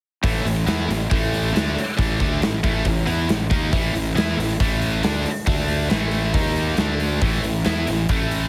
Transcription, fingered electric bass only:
0.24 A1
0.45 A1
0.67 E2
0.88 A1
1.11 A1
1.54 D2
1.76 muted fingered electric bass stroke
1.99 A1
2.20 D2
2.41 A1
2.64 A1
2.86 A1
3.07 E2
3.29 A1
3.51 D#2
3.73 A1
3.94 A1
4.15 E2
4.37 A1
4.60 A1
5.04 D2
5.24 muted fingered electric bass stroke
5.47 D2
5.91 A1
6.34 D#2
6.78 D2
7.22 A1
7.44 A1
7.66 E2
7.87 A1
8.09 A1

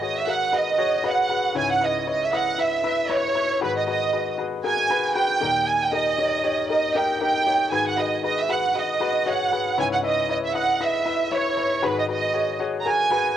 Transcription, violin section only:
0.03 D#5
0.18 E5
0.30 F#5
0.55 D#5
1.06 F#5
1.58 G#5
1.72 F#5
1.84 D#5
2.10 D#5
2.24 E5
2.36 F#5
2.61 E5
3.12 C#5
3.63 B4
3.78 D#5
3.88 D#5
4.65 G#5
5.17 G5
5.68 G#5
5.83 G5
5.94 D#5
6.70 D#5
6.96 G5
7.22 G5
7.73 G#5
7.87 F#5
7.99 D#5
8.25 D#5
8.40 E5
8.51 F#5
8.77 D#5
9.29 F#5
9.80 G#5
9.94 F#5
10.05 D#5
10.31 D#5
10.45 E5
10.56 F#5
10.83 E5
11.34 C#5
11.85 B4
12.00 D#5
12.11 D#5
12.81 A#5
12.88 G#5

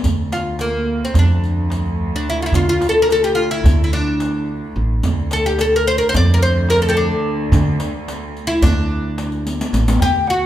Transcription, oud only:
0.33 F4
0.61 A#3
1.05 C4
1.19 D4
2.16 D4
2.30 E4
2.42 E4 F4
2.55 F4
2.69 F4
2.89 A4
3.02 A#4
3.12 A4
3.24 G4
3.35 F4
3.51 E4
3.84 E4
3.93 D4
5.33 A4
5.46 G4
5.61 A4
5.76 A#4
5.87 C5
5.98 A#4
6.09 C5
6.16 D5
6.34 A#4
6.42 C5
6.70 A#4
6.82 A4
6.88 G4 A4
6.97 D4
8.47 E4
8.62 D4
10.02 G4
10.30 F#4

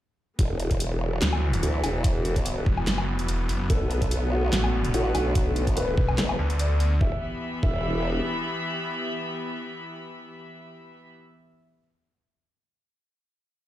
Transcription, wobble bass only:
0.39 E1
1.63 D2
1.84 E1
3.70 B1
4.94 A1
5.15 B1
6.18 F#1
7.01 E1
7.63 E1

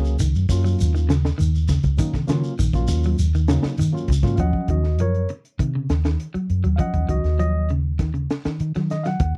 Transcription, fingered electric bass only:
Already playing: C#2
0.22 C#2
0.36 F#2
0.49 F#2
0.81 D#2
1.39 D#2
1.84 C#2
1.99 D#3
2.29 D#3
2.59 A#1
2.74 A#1
2.88 D#2
3.20 D#2
3.64 muted fingered electric bass stroke
3.78 D#3
4.09 C#2
4.23 G#2
4.38 D#2
4.68 D#2
4.99 F#2
5.60 C3
5.90 D#2
6.35 muted fingered electric bass stroke
6.50 F#2
6.65 D#2
6.93 D#2
7.08 C#2
7.24 D#2
8.46 muted fingered electric bass stroke
8.60 D#3
8.76 D#3
9.20 D#2

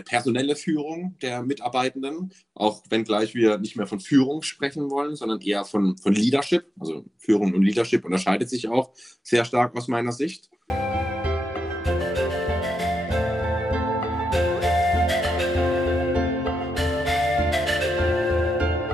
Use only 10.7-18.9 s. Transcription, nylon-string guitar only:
Already playing: G2
10.94 E4
11.25 G4
11.56 E4
11.86 F2
12.17 F3
12.47 A3
12.79 F3
13.09 A2
13.39 A3
13.71 C4
14.01 A3
14.32 F2
14.93 A3 C4 F4
15.55 C3
16.15 A3 C4 F4
16.77 D3
17.38 A3 D4 F4
17.99 A2
18.60 A3 D4 F4

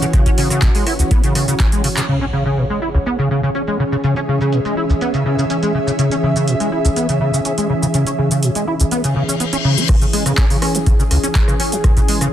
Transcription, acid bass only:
0.02 C#3
0.13 C#3
0.26 C#4
0.38 C#3
0.51 C#3
0.62 B2
0.75 G#3
0.87 E4
0.99 C#2
1.11 B3
1.24 C#3
1.36 C#3
1.48 C#3
1.60 C#4
1.72 G#3
1.84 C#3
1.97 C#3
2.09 C#3
2.21 C#4
2.33 C#3
2.46 C#3
2.57 B2
2.70 G#3
2.82 E4
2.94 C#2
3.06 B3
3.19 C#3
3.31 C#3
3.43 C#3
3.55 C#4
3.68 G#3
3.79 C#3
3.92 C#3
4.04 C#3
4.17 C#4
4.28 C#3
4.41 C#3
4.53 B2
4.65 G#3
4.77 E4
4.90 C#2
5.01 B3
5.14 C#3
5.26 C#3
5.38 C#3
5.50 C#4
5.63 G#3
5.74 C#3
5.87 C#3
5.99 C#3
6.12 C#4
6.23 C#3
6.36 C#3
6.48 B2
6.60 G#3
6.72 E4
6.85 C#2
6.96 B3
7.09 C#3
7.21 C#3
7.34 C#3
7.45 C#4
7.58 G#3
7.70 C#3
7.82 C#3
7.94 C#3
8.07 C#4
8.19 C#3
8.31 C#3
8.43 B2
8.55 G#3
8.67 E4
8.80 C#2
8.92 B3
9.04 C#3
9.16 C#3
9.29 C#4
9.40 B3
9.53 C#4
9.64 C#3
9.77 C#4
9.89 C#3
10.01 C#3
10.13 G#3
10.26 C#3
10.38 C#4
10.50 C#3
10.62 C#4
10.75 E3
10.87 C#3
10.99 C#3
11.11 C#2
11.23 C#4
11.35 C#4
11.48 C#3
11.60 C#4
11.72 E3
11.84 C#3
11.97 C#3
12.09 G#3
12.21 C#3

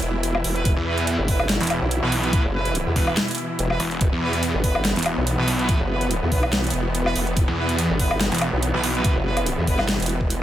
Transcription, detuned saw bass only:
0.77 E2
1.61 E1
2.02 B1
2.96 E1
3.80 E1
4.12 E2
4.96 E1
5.38 B1
7.48 E2
8.32 E1
8.74 B1

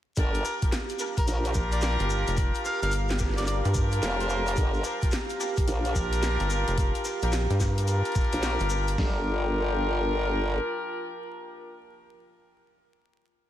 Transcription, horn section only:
0.17 D4 F4 G4 A#4
0.62 D4 F4 G4 A#4
1.00 D4 F4 G4 A#4
2.82 D4 F4 G4 A#4
3.20 D4 F4 G4 A#4
5.02 D4 F4 G4 A#4
5.40 D4 F4 G4 A#4
7.22 D4 F4 G4 A#4
7.60 D4 F4 G4 A#4
8.98 D4 F4 G4 A#4

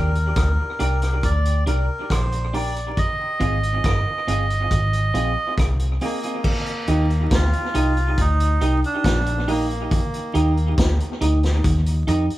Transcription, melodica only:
Already playing: A#4
1.25 D5
1.68 A#4
2.11 C5
2.55 D5
2.98 D#5
6.04 A#3
7.34 F4
8.20 D#4
8.85 D4
9.49 A#3

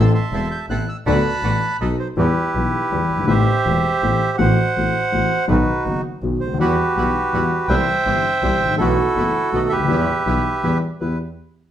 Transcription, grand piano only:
Already playing: A1 A2 E3 A3 C4 A4
0.32 E1 E2
0.70 A1 A2
1.06 D2 D3 F#3 B3 D4 A4
1.44 A1 A2
1.82 B1 B2
2.17 E2 E3 G3 B3 G4
2.55 B1 B2 E3 G3 B3 G4
2.92 E2 E3 G3 B3 G4
3.15 F#1 G1
3.24 G#1 A1 A2 E3 A3 G4
3.28 C4
3.66 E1 E2 E3 A3 C4 G4
4.03 A1 A2 E3 A3 C4 G4
4.39 A1 A2 E3 A3 C4 F#4
4.76 A1 A2 E3 A3 C4 F#4
5.12 A1 A2 E3 A3 C4 F#4
5.48 B1 B2 D#3 F#3 B3 F#4
5.85 F#1 F#2 D#3 F#3 B3 F#4
6.23 B1 B2 D#3 F#3 B3 F#4
6.46 C#2
6.51 D2 D#2
6.59 E2 E3 G3 B3 F#4
6.97 B1 B2 E3 G3 B3 F#4
7.34 E2 E3 G3 B3 F#4
7.70 C2 C3 E3 G3 C4 G4
8.06 G1 G2 E3 G3 C4 G4
8.43 C2 C3 E3 G3 C4 G4
8.66 G#1
8.71 A1
8.76 A#1
8.80 B1 B2 E3 A3 B3 F#4
9.16 F#1 F#2 E3 A3 B3 F#4
9.52 B1 B2 D#3 A3 B3 F#4
9.76 C#2 D2
9.85 D#2 E2 E3 G3
9.89 B3 G4
10.26 B1 B2 E3 G3 B3 G4
10.63 E2 E3 G3 B3 G4
11.01 E2 B3 E4 G4

